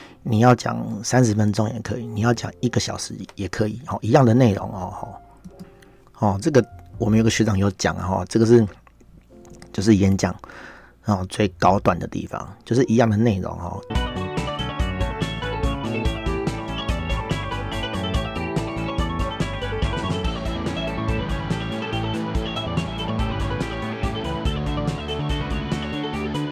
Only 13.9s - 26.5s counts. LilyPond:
<<
  \new Staff \with { instrumentName = "Clean electric guitar" } { \time 5/4 \key a \mixolydian \tempo 4 = 143 b'16 d''16 fis'8 a'16 d''16 a'16 cis''16 d''16 cis''16 cis''16 a'16 cis''8 b'16 a'16 cis''16 b'16 cis''16 a'16 | cis''16 e''16 g'8 a'16 cis''16 a'16 cis''16 d''16 cis''16 cis''16 a'16 cis''8 b'16 a'16 cis''16 b'16 cis''16 a'16 | cis''16 e''16 g'8 a'16 cis''16 a'16 cis''16 d''16 cis''16 cis''16 a'16 cis''8 b'16 a'16 cis''16 b'16 cis''16 a'16 | a'16 cis''16 e''16 d''16 cis''16 e''16 a'16 cis''16 a'16 b'16 cis''16 b'16 a'16 cis''8 a'16 g'16 a'16 b'8 |
a'16 cis''16 e''16 d''16 cis''16 e''16 a'16 cis''16 a'16 b'16 cis''16 b'16 a'16 cis''8 a'16 g'16 a'16 b'8 | a'16 cis''16 e''16 d''16 cis''16 e''16 a'16 cis''16 a'16 b'16 cis''16 b'16 a'16 cis''8 a'16 g'16 a'16 b'8 | }
  \new Staff \with { instrumentName = "Overdriven electric guitar" } { \time 5/4 \key a \mixolydian r1 r4 | r1 r4 | r1 r4 | <a, e g cis' g'>8 <g cis' g'>8 <e g cis' g'>4 <a, e g cis' g'>8 <g cis' g'>8 <e g cis' g'>8 <g cis' g'>8 <a, e g cis' g'>8 <g cis' g'>8 |
<a, e g cis' g'>8 <g cis' g'>8 <e g cis' g'>4 <a, e g cis' g'>8 <g cis' g'>8 <e g cis' g'>8 <g cis' g'>8 <a, e g cis' g'>8 <g cis' g'>8 | <d a d' fis'>8 <a d' fis'>8 <d a d' fis'>4 <d a d' fis'>8 <a d' fis'>8 <d a d' fis'>8 <a d' fis'>8 <d a d' fis'>8 <a d' fis'>8 | }
  \new Staff \with { instrumentName = "Clean electric guitar" } { \time 5/4 \key a \mixolydian << { fis'4 g16 a16 cis'8 fis'8 a8 a'8 cis'4. | g'4 g8 cis'8 a'8 g8 e'16 g'16 cis'8 g'4 | g'4 g8 cis'8 a'8 g8 e'16 g'16 cis'8 g'4 | r4 cis'8 g8 g'8 cis'8 g'8 cis'4. |
r4 cis'8 g8 g'8 cis'8 g'8 b16 cis'4~ cis'16 | r4. a8 fis'4 fis'2 | } \\ { <b, d>8 d2.~ d8 cis8 b,8 | a,8 e2.~ e8 a,8 e8 | a,8 e2.~ e8 a,8 e8 | a,8 e2.~ e8 a,8 e8 |
a,8 e2.~ e8 a,8 e8 | d,8 d2.~ d8 d,8 d8 | } >> }
  \new Staff \with { instrumentName = "Fingered electric bass" } { \clef bass \time 5/4 \key a \mixolydian b,,16 r16 fis,16 r16 b,,16 r16 b,,16 r16 fis,8 b,,16 r16 a,,8 a,,8 a,,16 r16 a,8 | a,,16 r16 e,16 r16 a,,16 r16 a,,16 r16 e,8 a,,16 r16 g,,8 g,,8 g,,16 r16 fis,8 | a,,16 r16 e,16 r16 a,,16 r16 a,,16 r16 e,8 a,,16 r16 g,,8 g,,8 g,,16 r16 fis,8 | a,,8 r16 e,8 a,,8 a,8 g,,8. a,,8 a,16 r16 a,,8 a,16 r16 |
a,,8 r16 e,8 a,,8 a,8 g,,8. a,,8 a,16 r16 a,,8 cis,16 r16 | d,8 r16 a,,8 d,8 d8 cis,8. d,8 d16 r16 d,8 d16 r16 | }
  \new DrumStaff \with { instrumentName = "Drums" } \drummode { \time 5/4 <hh bd>8 hh8 <hh sn>8 hh8 <hh bd>8 <hh bd>8 <hh sn>8 hh8 <hh bd>8 <hh sn>8 | <hh bd>8 <hh bd sn>8 <hh sn>8 hh8 <hh bd sn>8 <hh bd sn>8 <hh sn>8 <hh sn>8 hh8 hh8 | <hh bd>8 hh8 <hh sn>8 hh8 <hh bd sn>8 <hh bd sn>8 <hh sn>8 <hh sn>8 \tuplet 3/2 { <bd sn>8 sn8 sn8 } | <cymc bd>8 <hh bd>8 <hh sn>8 hh8 <hh bd>8 <hh bd sn>8 <hh sn>8 <hh sn>8 hh8 hh8 |
<hh bd>8 hh8 <hh sn>8 hh8 <hh bd>8 <hh bd sn>8 <hh sn>8 hh8 <hh bd>8 hh8 | <hh bd>8 <hh bd>8 <hh sn>8 <hh sn>8 <hh bd sn>8 <hh bd>8 <hh sn>8 hh8 hh8 hh8 | }
>>